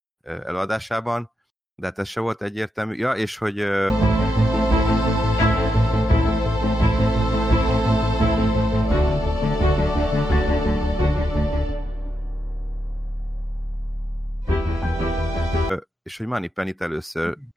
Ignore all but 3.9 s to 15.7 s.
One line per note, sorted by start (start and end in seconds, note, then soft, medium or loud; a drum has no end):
3.90 6.10 A1 medium
3.90 6.10 A3 medium
3.90 6.07 C4 medium
3.90 6.07 E4 medium
3.90 6.07 A4 medium
3.90 6.07 C5 medium
3.90 5.03 D5 soft
3.90 6.07 E5 medium
3.90 5.03 D6 medium
4.01 4.08 A1 medium
4.01 4.12 A2 medium
4.01 4.09 A2 medium
4.01 4.12 A3 medium
4.01 4.18 E4 medium
4.01 taiko medium
4.18 4.26 A2 medium
4.18 4.30 A2 medium
4.18 4.29 C4 medium
4.18 4.26 C4 medium
4.35 4.43 A1 medium
4.35 4.47 A2 medium
4.35 4.44 A2 medium
4.35 4.44 A3 medium
4.35 4.46 A4 medium
4.53 4.61 A2 medium
4.53 4.64 A3 medium
4.53 4.60 C4 medium
4.53 4.64 E4 medium
4.70 4.78 A1 medium
4.70 4.78 A2 medium
4.70 4.82 A2 medium
4.70 4.81 A3 medium
4.70 4.96 C4 medium
4.70 4.87 E4 medium
4.70 4.96 E4 medium
4.70 taiko medium
4.87 4.96 A2 medium
4.87 5.00 A2 medium
4.87 4.95 C4 medium
4.87 4.98 A4 medium
5.04 5.13 A1 medium
5.04 5.13 A2 medium
5.04 5.17 A2 medium
5.04 5.12 A3 medium
5.04 5.16 C4 medium
5.23 5.34 A2 medium
5.39 5.48 A1 medium
5.39 5.47 A2 medium
5.39 5.52 A2 medium
5.39 5.51 A3 medium
5.39 5.56 E4 medium
5.39 7.47 E5 soft
5.39 7.47 E6 medium
5.39 taiko medium
5.56 5.68 A2 medium
5.56 5.65 A2 medium
5.56 5.63 C4 medium
5.56 5.69 A4 medium
5.74 5.83 A1 medium
5.74 5.86 A2 medium
5.74 5.83 A2 medium
5.74 5.81 A3 medium
5.74 5.86 A4 medium
5.91 6.00 A2 medium
5.91 6.04 A2 medium
5.91 5.99 C4 medium
5.91 6.04 A4 medium
6.09 8.92 A1 medium
6.09 6.18 A1 medium
6.09 6.17 A2 medium
6.09 6.21 A2 medium
6.09 6.21 A3 medium
6.09 8.86 A3 medium
6.09 6.36 C4 medium
6.09 8.87 C4 medium
6.09 6.26 E4 medium
6.09 6.36 E4 medium
6.09 8.87 E4 medium
6.09 8.86 A4 medium
6.09 8.86 C5 medium
6.09 8.87 E5 medium
6.09 taiko loud
6.28 6.39 A3 medium
6.46 6.56 A2 medium
6.62 6.71 A2 medium
6.62 6.74 A3 medium
6.62 6.69 C4 medium
6.62 6.74 E4 medium
6.80 6.87 A1 medium
6.80 6.91 A2 medium
6.80 6.89 A2 medium
6.80 6.91 A3 medium
6.80 6.96 E4 medium
6.80 taiko medium
6.97 7.09 A2 medium
6.97 7.06 A2 medium
6.97 7.04 C4 medium
6.97 7.09 C4 medium
7.14 7.23 A1 medium
7.14 7.26 A2 medium
7.14 7.23 A2 medium
7.14 7.21 A3 soft
7.14 7.26 A4 medium
7.32 7.41 A2 soft
7.32 7.44 A3 medium
7.32 7.39 C4 medium
7.32 7.43 E4 medium
7.50 7.57 A1 medium
7.50 7.61 A2 medium
7.50 7.59 A2 medium
7.50 7.61 A3 medium
7.50 7.75 C4 medium
7.50 7.66 E4 medium
7.50 7.75 E4 medium
7.50 taiko medium
7.67 7.79 A2 medium
7.67 7.76 A2 medium
7.67 7.74 C4 medium
7.67 7.79 A4 medium
7.85 7.93 A1 soft
7.85 7.96 A2 medium
7.85 7.93 A2 medium
7.85 7.92 A3 medium
7.85 7.96 C4 medium
8.03 8.13 A2 medium
8.19 8.28 A1 medium
8.19 8.31 A2 medium
8.19 8.28 A2 medium
8.19 8.31 A3 medium
8.19 8.36 E4 medium
8.19 taiko medium
8.36 8.48 A2 medium
8.36 8.46 A2 medium
8.36 8.44 C4 medium
8.36 8.48 A4 medium
8.54 8.62 A1 medium
8.54 8.66 A2 medium
8.54 8.63 A2 medium
8.54 8.62 A3 medium
8.54 8.65 A4 medium
8.72 8.83 A2 medium
8.72 8.81 A2 soft
8.72 8.80 C4 medium
8.72 8.83 A4 medium
8.90 11.69 D1 medium
8.90 8.97 D2 medium
8.90 9.01 D2 medium
8.90 9.00 D3 medium
8.90 8.98 D3 medium
8.90 11.65 A3 medium
8.90 9.15 A3 medium
8.90 11.70 D4 medium
8.90 9.15 F#4 medium
8.90 9.06 F#4 medium
8.90 11.70 F#4 medium
8.90 11.66 A4 medium
8.90 11.69 D5 medium
8.90 11.65 D5 medium
8.90 taiko medium
9.08 9.19 D3 medium
9.26 9.36 D2 medium
9.42 9.53 D3 medium
9.42 9.50 D3 soft
9.42 9.53 A3 medium
9.42 9.50 D4 soft
9.60 9.67 D2 medium
9.60 9.70 D2 medium
9.60 9.71 D3 medium
9.60 9.68 D3 medium
9.60 9.76 F#4 medium
9.60 taiko medium
9.77 9.88 D2 medium
9.77 9.86 D3 soft
9.77 9.88 F#3 medium
9.77 9.84 D4 soft
9.94 10.02 D2 soft
9.94 10.06 D2 medium
9.94 10.03 D3 soft
9.94 10.01 A3 soft
9.94 10.06 D4 medium
10.12 10.23 D3 medium
10.12 10.21 D3 soft
10.12 10.23 A3 medium
10.12 10.19 D4 soft
10.28 10.40 D2 medium
10.28 10.37 D2 medium
10.28 10.41 D3 medium
10.28 10.38 D3 medium
10.28 10.55 A3 soft
10.28 10.45 F#4 medium
10.28 10.55 F#4 soft
10.28 11.66 A6 soft
10.28 taiko medium
10.47 10.58 D2 medium
10.47 10.55 D3 soft
10.47 10.54 D4 soft
10.47 10.58 D4 medium
10.64 10.72 D2 soft
10.64 10.76 D2 medium
10.64 10.72 D3 soft
10.64 10.75 F#3 medium
10.64 10.71 A3 soft
10.82 10.93 D2 medium
10.99 11.07 D2 medium
10.99 11.10 D2 medium
10.99 11.10 D3 medium
10.99 11.07 D3 soft
10.99 11.15 F#4 medium
10.99 taiko medium
11.16 11.28 D2 medium
11.16 11.24 D3 soft
11.16 11.23 D4 soft
11.16 11.28 D4 medium
11.34 11.42 D2 soft
11.34 11.46 D2 medium
11.34 11.42 D3 soft
11.34 11.41 A3 soft
11.34 11.45 D4 medium
11.52 11.63 D2 medium
11.52 11.59 D3 soft
11.52 11.59 D4 soft
11.52 11.63 D4 medium
11.69 14.44 D1 medium
14.48 15.69 E1 medium
14.48 14.55 E2 medium
14.48 14.59 E2 medium
14.48 14.59 E3 medium
14.48 15.69 G3 medium
14.48 15.69 G3 soft
14.48 15.69 E4 soft
14.48 15.69 E4 medium
14.48 14.64 E4 medium
14.48 15.69 G4 medium
14.48 14.65 G4 soft
14.48 15.69 B4 soft
14.48 15.69 B4 medium
14.48 15.69 G5 soft
14.48 taiko soft
14.65 14.76 E2 soft
14.65 14.73 E2 soft
14.65 14.73 B3 soft
14.65 14.72 E4 soft
14.65 14.76 E4 soft
14.82 14.93 E2 soft
14.82 14.90 E2 soft
14.82 14.93 G3 soft
14.82 14.90 E4 soft
14.82 15.69 G5 soft
14.82 15.69 G6 soft
14.98 15.07 E2 medium
14.98 15.11 E2 medium
14.98 15.11 E3 medium
14.98 15.16 E4 medium
14.98 15.16 G4 soft
15.18 15.28 E2 soft
15.34 15.42 E2 soft
15.34 15.46 E2 soft
15.34 15.42 E4 soft
15.34 15.46 E4 soft
15.53 15.60 E2 medium
15.53 15.64 E2 medium
15.53 15.63 E3 medium
15.53 15.69 E4 soft
15.53 15.69 G4 soft
15.53 taiko soft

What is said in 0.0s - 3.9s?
előadásában, de hát ez se volt egyértelmű. Ja, és hogy,